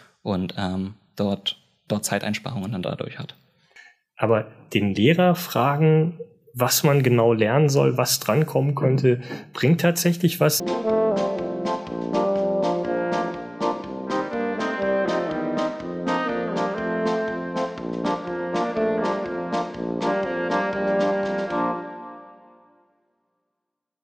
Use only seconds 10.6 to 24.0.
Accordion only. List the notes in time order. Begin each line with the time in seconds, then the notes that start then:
10.68 F3 A3 C4
11.16 F3 A3 C4
11.64 F3 A3 C4
12.14 F3 A#3 D4
12.62 F3 A#3 D4
13.11 F3 A#3 D4
13.60 F3 A#3 D4
14.10 G3 C4 D#4
14.60 G3 C4 D#4
15.07 G3 C4 D#4
15.56 G3 C4 D#4
16.07 F3 A#3 D4
16.56 F3 A#3 D4
17.04 F3 A3 C4
17.54 F3 A3 C4
18.04 F3 A#3 D4
18.52 F3 A#3 D4
19.01 F3 A#3 D4
19.51 F3 A#3 D4
20.01 F3 A#3 D4
20.50 F3 A#3 D4
21.01 F3 A#3 D4
21.51 F3 A#3 D4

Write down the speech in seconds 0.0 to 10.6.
und ähm, dort, dort Zeiteinsparungen dann dadurch hat. Aber den Lehrer fragen, was man genau lernen soll, was drankommen könnte, bringt tatsächlich was.